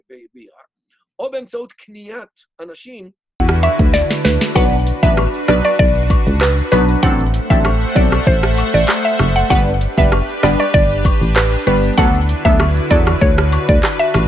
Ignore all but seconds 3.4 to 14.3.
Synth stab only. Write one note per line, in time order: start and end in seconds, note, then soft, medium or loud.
4.55 4.76 F#3 loud
4.55 4.76 B3 medium
4.55 4.76 D4 medium
4.55 4.76 B4 loud
5.03 5.22 F#3 medium
5.03 5.22 B3 medium
5.03 5.22 D4 medium
5.03 5.22 B4 medium
5.48 5.69 F#3 medium
5.48 5.69 B3 medium
5.48 5.69 D4 medium
5.48 5.69 B4 medium
6.72 7.01 F#3 medium
6.72 7.01 B3 medium
6.72 7.01 D4 medium
6.72 7.01 B4 medium
7.03 7.23 F#3 loud
7.03 7.24 C4 medium
7.03 7.24 D4 medium
7.03 7.24 A4 loud
7.50 7.69 F#3 medium
7.50 7.70 C4 medium
7.50 7.70 D4 medium
7.50 7.70 A4 medium
7.95 8.16 F#3 medium
7.95 8.16 C4 medium
7.95 8.16 D4 medium
7.95 8.16 A4 medium
9.50 9.71 G3 loud
9.50 9.71 B3 loud
9.50 9.71 D4 medium
9.50 9.71 B4 loud
9.98 10.17 G3 medium
9.98 10.17 B3 medium
9.98 10.17 D4 medium
9.98 10.17 B4 medium
10.43 10.64 G3 medium
10.43 10.64 B3 medium
10.43 10.64 D4 medium
10.43 10.64 B4 medium
11.67 11.95 G3 medium
11.67 11.96 B3 medium
11.67 11.96 D4 medium
11.67 11.96 B4 medium
11.98 12.18 F#3 loud
11.98 12.18 B3 medium
11.98 12.19 D4 medium
11.98 12.19 A4 loud
12.45 12.64 F#3 medium
12.45 12.64 B3 medium
12.45 12.64 D4 medium
12.45 12.65 A4 medium
12.91 13.11 F#3 medium
12.91 13.11 B3 medium
12.91 13.11 D4 medium
12.91 13.11 A4 medium